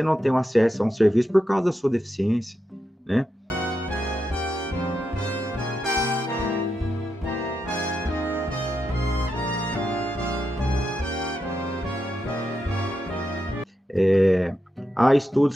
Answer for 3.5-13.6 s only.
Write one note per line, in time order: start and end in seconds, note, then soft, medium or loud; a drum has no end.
3.50 3.87 F2 medium
3.50 3.75 G#2 medium
3.50 4.27 A#2 medium
3.50 3.76 F#3 medium
3.50 4.27 A#3 medium
3.50 3.76 C4 medium
3.50 3.88 C4 loud
3.50 3.88 D#4 loud
3.50 3.89 D#4 loud
3.50 4.27 D#4 loud
3.50 3.76 F4 medium
3.50 3.88 F#4 loud
3.50 4.27 F#4 medium
3.50 3.89 A#4 medium
3.50 3.87 C5 medium
3.50 3.89 F#5 loud
3.88 4.28 C#2 loud
3.88 4.17 G#2 medium
3.88 4.27 C3 loud
3.88 4.28 D#3 medium
3.88 4.17 F#3 medium
3.88 4.27 G#3 medium
3.88 4.17 C4 medium
3.88 4.17 F4 medium
3.88 4.27 F#4 medium
3.88 4.27 C5 medium
3.88 4.27 D#5 medium
3.88 4.27 G#5 loud
4.30 4.70 D#2 medium
4.30 5.96 C#3 medium
4.30 4.58 D#3 soft
4.30 5.96 G3 medium
4.30 4.72 A#3 loud
4.30 5.96 A#3 medium
4.30 4.72 C#4 medium
4.30 4.59 C#4 medium
4.30 5.96 F4 medium
4.30 4.71 F4 loud
4.30 4.72 G4 loud
4.30 4.59 G4 medium
4.30 4.73 A#4 medium
4.30 4.59 C5 medium
4.30 4.72 C#5 loud
4.30 4.72 G5 loud
4.71 4.97 F2 loud
4.71 5.11 C#3 medium
4.71 5.01 D#3 medium
4.71 5.11 G3 medium
4.71 5.11 A#3 medium
4.71 5.11 C4 medium
4.71 5.01 C#4 medium
4.71 5.11 F4 medium
4.71 5.11 G4 medium
4.71 5.01 G4 medium
4.71 5.11 C5 medium
4.71 5.01 C5 medium
4.98 muted upright bass stroke soft
5.13 5.54 G2 loud
5.13 5.53 C#3 medium
5.13 5.42 D#3 soft
5.13 5.53 G3 medium
5.13 5.53 A#3 medium
5.13 5.53 C4 medium
5.13 5.43 C#4 soft
5.13 5.53 F4 medium
5.13 5.53 G4 medium
5.13 5.43 G4 soft
5.13 5.53 C5 loud
5.13 5.43 C5 medium
5.54 5.80 A#2 loud
5.54 5.84 D#3 medium
5.54 5.81 G#3 loud
5.54 5.85 C#4 medium
5.54 5.82 F4 medium
5.54 5.85 G4 medium
5.54 5.81 A#4 medium
5.54 5.85 C5 medium
5.54 5.81 C#5 medium
5.54 5.81 G#5 loud
5.82 6.21 A#3 loud
5.82 6.21 E4 loud
5.82 6.22 E4 loud
5.82 6.22 G4 medium
5.82 6.22 A#4 loud
5.82 6.22 C5 loud
5.82 6.22 G5 loud
5.82 muted upright bass stroke soft
5.96 6.37 C3 medium
5.96 7.47 C3 medium
5.96 6.26 C3 soft
5.96 7.47 G3 medium
5.96 7.47 A#3 medium
5.96 6.26 A#3 soft
5.96 7.47 E4 medium
5.96 6.27 E4 soft
5.96 6.27 G4 medium
6.25 6.64 E3 loud
6.25 6.64 G3 loud
6.25 6.64 A#3 loud
6.25 6.64 G4 medium
6.25 6.64 C5 medium
6.25 6.64 E5 medium
6.25 6.64 A#5 loud
6.39 6.79 G#2 loud
6.39 6.68 C3 medium
6.39 6.68 A#3 medium
6.39 6.69 E4 medium
6.39 6.69 G4 medium
6.80 7.21 G2 loud
6.80 7.10 C3 medium
6.80 7.10 A#3 medium
6.80 7.11 E4 medium
6.80 7.11 G4 medium
7.21 7.63 E2 loud
7.21 7.51 C3 medium
7.21 7.61 E3 medium
7.21 7.61 G3 medium
7.21 7.61 A#3 medium
7.21 7.52 A#3 medium
7.21 7.52 E4 medium
7.21 7.52 G4 medium
7.21 7.63 G4 medium
7.21 7.63 C5 medium
7.21 7.63 E5 medium
7.21 7.62 A#5 medium
7.64 8.05 F2 medium
7.64 8.03 C3 loud
7.64 9.30 D#3 medium
7.64 8.03 D#3 medium
7.64 7.94 F3 soft
7.64 10.95 G#3 medium
7.64 8.03 G#3 loud
7.64 7.94 C4 soft
7.64 7.94 D#4 medium
7.64 9.30 F4 medium
7.64 8.05 F4 medium
7.64 7.95 G#4 medium
7.64 8.05 C5 loud
7.64 8.05 D#5 medium
7.64 8.04 G#5 loud
8.05 8.46 D#2 loud
8.05 8.35 F3 medium
8.05 8.48 G#3 medium
8.05 8.47 C4 medium
8.05 8.49 C4 medium
8.05 8.36 C4 medium
8.05 8.47 D#4 medium
8.05 8.36 D#4 medium
8.05 8.49 F4 medium
8.05 8.49 G#4 medium
8.05 8.36 G#4 medium
8.05 8.48 D#5 loud
8.48 8.88 C2 loud
8.48 8.77 F3 medium
8.48 8.87 G#3 medium
8.48 8.87 C4 medium
8.48 8.88 C4 medium
8.48 8.78 C4 soft
8.48 8.87 D#4 medium
8.48 8.78 D#4 soft
8.48 8.88 F4 medium
8.48 8.88 G#4 loud
8.48 8.78 G#4 medium
8.48 8.88 D#5 loud
8.89 9.30 B1 loud
8.89 9.27 D#3 loud
8.89 9.19 F3 medium
8.89 9.27 G#3 loud
8.89 9.27 C4 loud
8.89 9.19 C4 medium
8.89 9.19 D#4 medium
8.89 9.27 G#4 loud
8.89 9.19 G#4 medium
8.89 9.27 D#5 medium
8.89 9.27 F5 medium
8.89 9.27 C6 loud
9.28 9.72 A#1 medium
9.28 9.60 A#2 soft
9.28 10.97 D3 medium
9.28 10.97 G#4 medium
9.28 9.32 A5 medium
9.32 9.74 D3 loud
9.32 9.74 F3 loud
9.32 9.60 G#3 medium
9.32 9.74 A#3 medium
9.32 9.61 D4 medium
9.32 9.61 G4 soft
9.32 9.74 G#4 loud
9.32 9.74 D5 medium
9.32 9.73 F5 medium
9.32 9.74 A#5 loud
9.73 10.14 G#1 loud
9.73 10.03 A#2 medium
9.73 10.14 G#3 medium
9.73 10.03 G#3 medium
9.73 10.15 D4 medium
9.73 10.14 D4 loud
9.73 10.03 D4 medium
9.73 10.14 F4 loud
9.73 10.03 G4 medium
9.73 10.16 G#4 medium
9.73 10.16 C5 medium
9.73 10.15 F5 loud
10.15 10.56 A#1 loud
10.15 10.44 A#2 soft
10.15 10.54 G#3 medium
10.15 10.45 G#3 medium
10.15 10.54 D4 medium
10.15 10.55 D4 medium
10.15 10.45 D4 medium
10.15 10.54 F4 medium
10.15 10.45 G4 medium
10.15 10.55 G#4 loud
10.15 10.55 C5 medium
10.15 10.55 F5 loud
10.57 10.82 C2 loud
10.57 10.86 A#2 medium
10.57 10.99 D3 medium
10.57 10.99 F3 medium
10.57 10.99 G#3 medium
10.57 10.86 G#3 medium
10.57 10.87 D4 medium
10.57 10.99 F4 medium
10.57 10.87 G4 medium
10.57 11.00 C5 medium
10.57 11.00 D5 medium
10.57 11.00 G#5 loud
10.99 11.39 D#2 medium
10.99 13.48 C#3 medium
10.99 11.28 D#3 soft
10.99 13.48 G3 medium
10.99 11.36 A#3 loud
10.99 11.36 C#4 medium
10.99 11.28 C#4 medium
10.99 13.48 F4 loud
10.99 11.37 F4 loud
10.99 11.36 G4 medium
10.99 11.29 G4 medium
10.99 11.37 A#4 medium
10.99 11.29 C5 medium
10.99 11.37 C#5 medium
10.99 11.37 G5 loud
11.37 11.81 F2 medium
11.37 11.41 B4 medium
11.41 11.83 C#3 medium
11.41 11.70 D#3 medium
11.41 11.82 G3 medium
11.41 11.83 A#3 medium
11.41 11.83 C4 medium
11.41 11.70 C#4 medium
11.41 11.83 F4 medium
11.41 11.82 G4 medium
11.41 11.70 G4 medium
11.41 11.83 C5 medium
11.41 11.70 C5 medium
11.82 12.23 G2 loud
11.82 12.11 D#3 soft
11.82 12.22 G3 medium
11.82 12.22 A#3 medium
11.82 12.21 C#4 medium
11.82 12.11 C#4 soft
11.82 12.22 F4 medium
11.82 12.22 G4 medium
11.82 12.12 G4 medium
11.82 12.12 C5 medium
11.82 12.22 C#5 loud
12.24 12.65 A#2 loud
12.24 12.53 D#3 medium
12.24 12.63 G3 medium
12.24 12.63 A#3 medium
12.24 12.53 C#4 medium
12.24 12.64 C#4 medium
12.24 12.63 D#4 medium
12.24 12.53 G4 medium
12.24 12.64 G4 medium
12.24 12.64 A#4 medium
12.24 12.53 C5 medium
12.24 12.64 D#5 medium
12.65 12.91 G2 medium
12.65 12.95 D#3 soft
12.65 13.05 G3 medium
12.65 13.05 A#3 medium
12.65 13.06 A#3 medium
12.65 13.05 C#4 medium
12.65 12.95 C#4 soft
12.65 13.06 F4 medium
12.65 12.95 G4 soft
12.65 13.06 G4 medium
12.65 12.95 C5 soft
12.65 13.06 C#5 loud
12.92 muted upright bass stroke soft
13.06 13.48 F2 loud
13.06 13.36 D#3 medium
13.06 13.50 G3 medium
13.06 13.50 A#3 medium
13.06 13.37 C#4 medium
13.06 13.50 C#4 medium
13.06 13.50 D#4 medium
13.06 13.37 G4 medium
13.06 13.51 G4 medium
13.06 13.50 A#4 medium
13.06 13.37 C5 medium
13.06 13.50 D#5 medium
13.49 13.64 A#2 medium
13.49 13.64 A#2 soft
13.49 13.64 D3 medium
13.49 13.64 F3 medium
13.49 13.64 G#3 medium
13.49 13.64 G#3 soft
13.49 13.64 D4 medium
13.49 13.64 D4 soft
13.49 13.64 G4 medium
13.49 13.64 G#4 medium
13.54 13.64 C4 medium
13.54 13.64 F4 medium
13.54 13.64 G#4 medium
13.54 13.64 D5 medium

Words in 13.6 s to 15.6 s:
É, há estudos